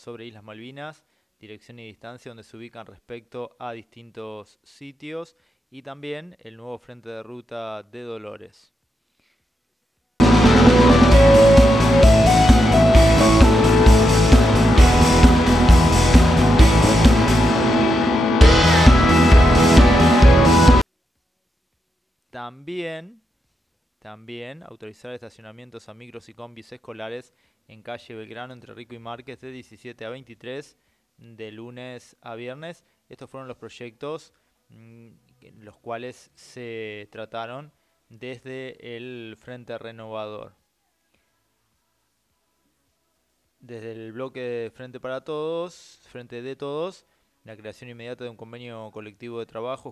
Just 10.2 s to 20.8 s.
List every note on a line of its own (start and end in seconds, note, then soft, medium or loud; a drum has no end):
10.20 10.41 A1 medium
10.20 10.43 A2 loud
10.20 11.10 E3 medium
10.20 11.11 G#3 medium
10.20 11.11 B3 medium
10.20 11.11 E4 medium
10.20 snare medium
10.33 snare medium
10.43 10.65 E1 loud
10.43 10.66 E2 loud
10.43 10.68 A4 medium
10.43 snare medium
10.55 snare medium
10.66 10.87 A#1 medium
10.66 10.88 A#2 loud
10.66 10.91 B4 medium
10.66 snare loud
10.79 snare medium
10.88 11.10 E1 loud
10.88 11.11 E2 medium
10.88 11.15 D5 loud
10.88 snare medium
11.01 snare medium
11.11 11.35 A1 medium
11.11 11.82 A2 medium
11.11 11.82 E3 medium
11.11 11.81 A3 medium
11.11 11.80 C#4 medium
11.11 11.79 E4 loud
11.11 12.03 C#5 medium
11.11 kick medium
11.11 closed hi-hat medium
11.33 11.43 A2 medium
11.33 closed hi-hat medium
11.44 11.53 A1 medium
11.57 11.75 A2 medium
11.57 kick loud
11.57 snare loud
11.57 closed hi-hat medium
11.78 11.97 A1 medium
11.78 12.94 E3 medium
11.78 12.94 A3 medium
11.78 12.93 C#4 medium
11.78 12.96 E4 medium
11.78 closed hi-hat medium
11.83 12.92 A2 medium
12.03 12.21 A2 medium
12.03 12.28 E5 loud
12.03 kick loud
12.03 closed hi-hat medium
12.24 12.42 A1 loud
12.24 12.72 F#5 loud
12.24 closed hi-hat medium
12.49 12.72 A2 medium
12.49 kick loud
12.49 snare loud
12.49 closed hi-hat medium
12.71 12.88 A1 medium
12.71 12.94 E5 loud
12.71 closed hi-hat medium
12.93 13.18 A1 loud
12.93 13.61 A2 medium
12.93 13.65 E3 medium
12.93 13.62 A3 medium
12.93 13.63 C#4 medium
12.93 13.62 E4 loud
12.93 13.22 E5 medium
12.93 kick medium
12.93 closed hi-hat medium
13.16 13.25 A2 medium
13.16 13.42 C#5 medium
13.16 closed hi-hat medium
13.28 13.37 A1 medium
13.41 13.58 A2 medium
13.41 14.52 A4 medium
13.41 kick loud
13.41 snare loud
13.41 closed hi-hat medium
13.62 13.80 A1 medium
13.62 14.77 A2 medium
13.62 14.78 E3 medium
13.62 14.77 A3 medium
13.62 14.76 C#4 medium
13.62 14.80 E4 medium
13.62 closed hi-hat medium
13.86 14.03 A2 medium
13.86 kick loud
13.86 closed hi-hat medium
14.08 14.26 A1 medium
14.08 closed hi-hat medium
14.32 14.55 A2 medium
14.32 kick loud
14.32 snare loud
14.32 closed hi-hat medium
14.53 14.71 A1 medium
14.53 closed hi-hat medium
14.77 15.01 E1 medium
14.77 15.44 E2 medium
14.77 15.44 B2 medium
14.77 15.46 E3 medium
14.77 15.46 G#3 medium
14.77 15.44 B3 medium
14.77 15.44 E4 loud
14.77 16.59 F#4 loud
14.77 kick medium
14.77 closed hi-hat medium
14.99 15.08 E2 medium
14.99 closed hi-hat medium
15.11 15.20 E1 medium
15.23 15.40 E2 medium
15.23 kick loud
15.23 snare loud
15.23 closed hi-hat medium
15.44 15.63 E1 medium
15.44 16.58 B2 medium
15.44 16.59 E3 medium
15.44 16.60 G#3 medium
15.44 16.58 B3 medium
15.44 16.61 E4 medium
15.44 closed hi-hat medium
15.48 16.59 E2 medium
15.69 15.86 E2 medium
15.69 kick loud
15.69 closed hi-hat medium
15.92 16.09 E1 loud
15.92 closed hi-hat medium
16.14 16.38 E2 medium
16.14 kick loud
16.14 snare loud
16.14 closed hi-hat loud
16.37 16.54 G#1 medium
16.37 closed hi-hat medium
16.58 16.84 A1 loud
16.58 17.26 A2 medium
16.58 17.26 E3 medium
16.58 17.27 A3 loud
16.58 17.26 C#4 loud
16.58 17.25 E4 loud
16.58 kick loud
16.58 closed hi-hat medium
16.82 16.91 A2 medium
16.82 closed hi-hat medium
16.94 17.03 A1 medium
17.04 17.22 A2 medium
17.04 kick loud
17.04 snare loud
17.04 closed hi-hat medium
17.26 17.45 A1 medium
17.26 18.41 A2 medium
17.26 18.40 E3 medium
17.26 18.40 A3 medium
17.26 18.39 C#4 medium
17.26 18.39 E4 medium
17.26 closed hi-hat medium
18.40 18.58 E1 loud
18.40 19.30 E2 medium
18.40 19.09 B2 loud
18.40 18.85 E3 loud
18.40 18.87 G#3 loud
18.40 18.88 B3 loud
18.40 20.82 G#4 medium
18.40 18.89 G#4 loud
18.40 18.77 B4 loud
18.40 20.82 E5 medium
18.40 20.82 B5 medium
18.40 20.20 E6 medium
18.40 kick loud
18.40 crash loud
18.63 18.81 E2 medium
18.63 20.22 E3 medium
18.63 open hi-hat medium
18.77 18.88 A4 loud
18.85 19.04 E1 loud
18.85 19.11 E3 medium
18.85 19.10 G#3 medium
18.85 19.09 B3 medium
18.85 19.08 G#4 medium
18.85 19.09 E5 loud
18.85 kick loud
18.85 snare loud
19.08 19.26 E2 medium
19.08 19.32 E3 medium
19.08 19.31 G#3 medium
19.08 19.32 B3 medium
19.08 19.54 E4 medium
19.08 19.33 G#4 medium
19.08 19.73 E5 loud
19.08 open hi-hat medium
19.31 19.57 E1 medium
19.31 19.99 E2 medium
19.31 20.00 B2 medium
19.31 19.76 E3 medium
19.31 19.76 G#3 loud
19.31 19.77 B3 medium
19.31 19.78 G#4 loud
19.31 kick loud
19.54 19.79 E2 medium
19.54 20.82 E4 medium
19.54 open hi-hat medium
19.76 19.94 E1 medium
19.76 20.02 E3 medium
19.76 20.00 G#3 medium
19.76 19.99 B3 medium
19.76 19.98 G#4 medium
19.76 20.26 D5 loud
19.76 kick loud
19.76 snare loud
19.99 20.08 E2 medium
19.99 20.23 E3 medium
19.99 20.23 G#3 medium
19.99 20.23 B3 medium
19.99 20.24 G#4 medium
19.99 open hi-hat medium
20.11 snare soft
20.22 20.40 E1 loud
20.22 20.82 E2 medium
20.22 20.82 B2 medium
20.22 20.67 E3 medium
20.22 20.68 G#3 loud
20.22 20.68 B3 loud
20.22 20.69 G#4 loud
20.22 20.48 C#5 loud
20.22 20.82 F#6 medium
20.22 kick loud
20.45 20.62 E2 medium
20.45 20.82 E3 medium
20.45 20.82 B4 medium
20.45 open hi-hat medium
20.67 20.82 E1 loud
20.67 20.82 E3 medium
20.67 20.82 G#3 medium
20.67 20.82 B3 medium
20.67 20.82 G#4 medium
20.67 kick loud
20.67 snare loud